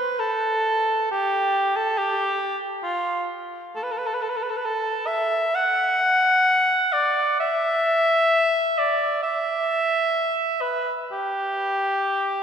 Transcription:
0.00 0.21 B4 loud
0.19 1.10 A4 loud
1.11 1.78 G4 loud
1.76 1.99 A4 loud
1.98 2.59 G4 loud
2.83 3.26 F4 medium
3.76 3.84 A4 medium
3.83 3.93 B4 medium
3.91 3.99 A4 medium
3.98 4.08 B4 medium
4.07 4.15 A4 medium
4.14 4.23 B4 medium
4.22 4.31 A4 medium
4.29 4.38 B4 medium
4.36 4.44 A4 medium
4.43 4.52 B4 medium
4.50 4.58 A4 medium
4.57 4.67 B4 medium
4.65 5.08 A4 loud
5.07 5.56 E5 loud
5.55 6.94 F#5 loud
6.92 7.39 D5 loud
7.40 8.79 E5 loud
8.78 9.22 D5 loud
9.23 10.62 E5 loud
10.61 10.97 B4 medium
11.12 12.43 G4 loud

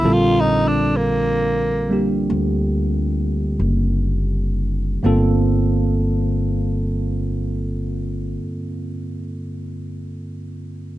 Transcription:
0.00 2.26 A#1 medium
0.00 1.91 A#3 soft
0.00 1.91 D4 soft
0.00 0.14 E4 medium
0.00 1.93 G4 soft
0.00 5.06 A#4 soft
0.04 5.02 D3 medium
0.04 1.88 G3 soft
0.04 5.04 C4 medium
0.04 5.03 F4 soft
0.04 5.04 A4 medium
0.13 0.42 F4 loud
0.40 0.69 D#4 medium
0.67 0.98 D4 medium
0.97 2.12 A#3 medium
1.89 5.03 G3 soft
1.89 5.03 A#3 soft
1.89 5.04 D4 soft
1.89 5.04 G4 soft
2.30 3.55 D2 medium
3.59 4.99 F#1 medium
5.03 8.35 G1 medium
5.03 8.38 G2 medium
5.03 8.38 D3 medium
5.03 8.39 A#3 medium
5.03 8.39 C4 medium
5.03 8.40 F4 medium
5.03 8.41 A4 medium

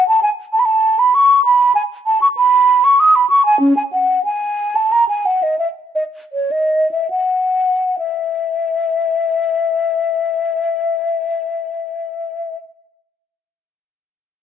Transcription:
0.08 0.22 A5 medium
0.23 0.30 G#5 medium
0.53 0.61 A5 medium
0.59 0.67 B5 medium
0.65 1.01 A5 medium
0.99 1.16 B5 medium
1.15 1.44 C#6 medium
1.45 1.74 B5 medium
1.75 1.82 G#5 medium
2.06 2.21 A5 medium
2.22 2.28 C#6 medium
2.37 2.86 B5 medium
2.84 3.01 C#6 medium
3.00 3.17 D#6 medium
3.16 3.29 B5 medium
3.30 3.45 C#6 medium
3.45 3.59 G#5 medium
3.60 3.76 C#4 medium
3.77 3.83 G#5 medium
3.92 4.24 F#5 medium
4.25 4.77 G#5 medium
4.75 4.94 A5 medium
4.92 5.08 A#5 medium
5.09 5.27 G#5 medium
5.26 5.44 F#5 medium
5.43 5.58 D#5 medium
5.59 5.67 E5 medium
5.95 6.04 D#5 medium
6.33 6.53 C#5 medium
6.51 6.91 D#5 medium
6.91 7.10 E5 soft
7.10 7.96 F#5 medium
7.99 12.56 E5 medium

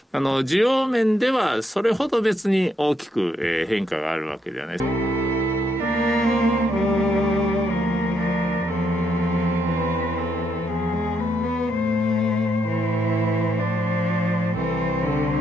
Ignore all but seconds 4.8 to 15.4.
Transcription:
4.80 5.81 C2 soft
4.80 5.32 C3 medium
4.80 5.75 A4 soft
4.87 5.81 E4 medium
5.79 8.68 D2 medium
5.79 6.70 A#3 medium
5.79 6.27 D4 medium
5.79 6.27 A#4 medium
6.25 6.73 C4 medium
6.25 6.72 C5 soft
6.72 7.71 G3 medium
6.72 7.22 A#3 medium
6.72 7.72 D5 soft
7.20 7.70 A3 soft
7.69 8.68 F3 medium
7.69 8.18 A#3 soft
7.69 8.17 A#4 soft
8.18 8.70 D4 soft
8.18 8.69 A#4 soft
8.67 10.63 E2 soft
8.67 9.69 F3 medium
8.67 11.18 C4 soft
8.67 9.58 A4 soft
9.67 10.69 E3 soft
9.67 10.20 B4 medium
10.18 10.70 A4 soft
10.67 11.46 E2 soft
10.67 10.94 F3 soft
10.67 11.21 G#4 soft
10.93 11.20 G#3 soft
11.18 11.45 A3 medium
11.18 11.69 B4 soft
11.43 11.70 B3 medium
11.69 14.58 A2 soft
11.69 12.66 A3 medium
11.69 11.95 C5 soft
11.95 12.20 C5 soft
12.20 12.44 C5 soft
12.44 12.67 C5 soft
12.66 13.63 E3 medium
12.66 13.61 E4 medium
12.66 12.91 C5 soft
12.91 13.15 C5 soft
13.15 13.37 C5 soft
13.37 13.61 C5 soft
13.60 14.56 F3 medium
13.60 14.54 D4 soft
13.60 13.84 C5 soft
13.84 14.08 C5 soft
14.08 14.32 C5 soft
14.32 14.56 C5 soft
14.55 15.41 C2 soft
14.55 15.04 E3 medium
14.55 15.41 C4 medium
14.55 14.81 A4 soft
14.80 15.05 C5 soft
15.03 15.41 D3 medium
15.03 15.29 A4 soft
15.27 15.41 C5 soft

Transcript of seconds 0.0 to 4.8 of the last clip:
あの需要面ではそれほど別に大きく、え変化があるわけではない。